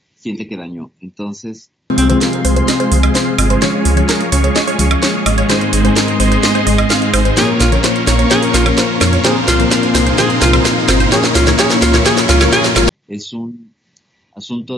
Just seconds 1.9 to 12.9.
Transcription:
Already playing: C3 F3 G#3 C4 F4 G#4 C5 F5 C6, riser
1.98 C2 C4, open hi-hat
2.08 C3 F3 G#3 C4 F4 G#4 C5, closed hi-hat
2.21 G#3 C4 F4 G#4 A#4, snare, closed hi-hat
2.33 closed hi-hat
2.45 C2 G#3 C4 F4 G#4 C5, open hi-hat
2.56 G#3 C4 F4 G#4 C5, closed hi-hat
2.68 G#3 C4 F4 G#4 D#5, snare, closed hi-hat
2.80 G#3 C4 F4 G#4 C5, closed hi-hat
2.90 C2 C3 F3 G#3 C4 G#4, open hi-hat
3.03 G#3 C4 F4 G#4 D#5, closed hi-hat, high woodblock
3.15 G#3 C4 F4 G#4 C5, snare, open hi-hat
3.38 G1 G#3 C4 F4 G#4 D#5, open hi-hat, high woodblock
3.50 G#3 C4 F4 G#4 C5, closed hi-hat
3.61 F3 G#3 C#4 F4 G#4 C#5 C#6, snare, closed hi-hat
3.85 C#2, open hi-hat
3.96 F3 G#3 C#4 F4 G#4 C#5, closed hi-hat
4.09 G#3 C#4 F4 G#4 A#4, snare, closed hi-hat
4.21 closed hi-hat
4.32 C#2 G#3 C#4 F4 G#4 C#5, open hi-hat
4.44 G#3 C#4 F4 G#4 C#5, closed hi-hat
4.56 G#3 C#4 F4 G#4 D#5, snare, closed hi-hat
4.67 G#3 C#4 F4 G#4 C#5, open hi-hat
4.78 C#2 F3 G#3 C#4 G#4, open hi-hat
4.91 G#3 C#4 F4 G#4 D#5, closed hi-hat, high woodblock
5.03 G#3 C#4 F4 G#4 C#5, snare, closed hi-hat
5.26 G#1 G#3 C#4 F4 G#4 D#5, open hi-hat, high woodblock
5.38 G#3 C#4 F4 G#4 C#5, closed hi-hat
5.49 G#2 D#3 G#3 C4 D#4 G#4 C5 D#5 C6, snare, closed hi-hat
5.61 closed hi-hat
5.73 G#1, open hi-hat
5.83 G#2 D#3 G#3 C4 D#4 G#4 C5, closed hi-hat
5.96 G#3 C4 D#4 G#4 A#4, snare, closed hi-hat
6.08 closed hi-hat
6.20 G#1 G#3 C4 D#4 G#4 C5, open hi-hat
6.32 G#3 C4 D#4 G#4 C5, closed hi-hat
6.43 G#3 C4 D#4 G#4 D#5, snare, closed hi-hat
6.55 G#3 C4 D#4 G#4 C5, closed hi-hat
6.65 G#1 G#2 D#3 G#3 C4 D#4 G#4 D#5, open hi-hat
6.78 G#3 C4 D#4 G#4 D#5, closed hi-hat, high woodblock
6.90 G#3 C4 D#4 G#4 F5, snare, open hi-hat
7.02 closed hi-hat
7.14 G#1 G#3 C4 D#4 G#4 C5, open hi-hat, high woodblock
7.25 G#3 C4 D#4 G#4 C5, closed hi-hat
7.36 A#2 F3 A#3 C#4 F4 G#4 A#4 C#5 F5 C#6, snare, closed hi-hat
7.60 A#1 F4, snare, open hi-hat
7.71 A#2 F3 A#3 C#4 F4 A#4 C#5, closed hi-hat
7.84 A#3 C#4 F4 A#4 C5, snare, closed hi-hat
7.96 closed hi-hat
8.07 A#1 A#3 C#4 F4 A#4 C#5, snare, open hi-hat
8.19 A#3 C#4 F4 A#4 C#5, closed hi-hat
8.30 A#2 F3 A#3 C#4 F4 G#4 A#4 C#5, snare, closed hi-hat
8.43 open hi-hat
8.54 A#1 F4, snare, open hi-hat
8.65 A#2 F3 A#3 C#4 F4 A#4 C#5, closed hi-hat, high woodblock
8.78 A#3 C#4 F4 A#4 C5, snare, closed hi-hat
9.01 F2 A#3 C#4 F4 A#4 C#5, snare, open hi-hat, high woodblock
9.13 A#3 C#4 F4 A#4 C#5, closed hi-hat
9.24 A#2 F3 A#3 C4 F4 G#4 A#4 C5 C6, snare, closed hi-hat
9.48 C2 F4, snare, open hi-hat
9.58 A#2 F3 A#3 C4 F4 A#4 C5, closed hi-hat
9.71 A#3 C4 F4 A#4 C5, snare, closed hi-hat
9.83 closed hi-hat
9.95 C2 A#3 C4 F4 A#4 C5, snare, open hi-hat
10.07 A#3 C4 F4 A#4 C5, closed hi-hat
10.18 A#2 F3 A#3 C4 F4 G#4 A#4 C5, snare, closed hi-hat
10.30 closed hi-hat
10.42 C2 F4, snare, open hi-hat
10.52 A#2 F3 A#3 C4 F4 A#4 C5, closed hi-hat, high woodblock
10.65 A#3 C4 F4 A#4 C5, snare, open hi-hat
10.89 G1 A#3 C4 F4 A#4 C5, snare, open hi-hat, high woodblock
11.00 A#3 C4 F4 A#4 C5, closed hi-hat
11.11 A#2 F3 A#3 C#4 F4 G#4 A#4 C#5 C#6, snare, closed hi-hat
11.24 snare
11.35 C#2 F4, snare, open hi-hat
11.46 A#2 F3 A#3 C#4 F4 A#4 C#5, snare, closed hi-hat
11.58 A#2 F3 A#3 C#4 F4 G#4 A#4 C#5, snare, closed hi-hat
11.70 snare, closed hi-hat
11.82 C#2 F4, snare, open hi-hat
11.93 A#2 F3 A#3 C#4 F4 A#4 C#5, snare, closed hi-hat
12.05 A#2 F3 A#3 C#4 F4 G#4 A#4 C#5, snare, closed hi-hat
12.17 snare, open hi-hat
12.29 C#2 F4, snare, open hi-hat
12.40 A#2 F3 A#3 C#4 F4 A#4 C#5, snare, closed hi-hat, high woodblock
12.52 A#2 F3 A#3 C#4 F4 G#4 A#4 C#5, snare, closed hi-hat
12.64 snare
12.76 G#1 F4, snare, open hi-hat, high woodblock

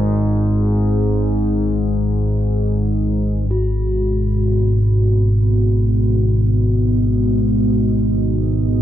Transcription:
Already playing: G#1 G#2 G#4
3.49 G#1 G#2 B3 F#4
4.57 D#4
5.43 G#4
5.73 D#5

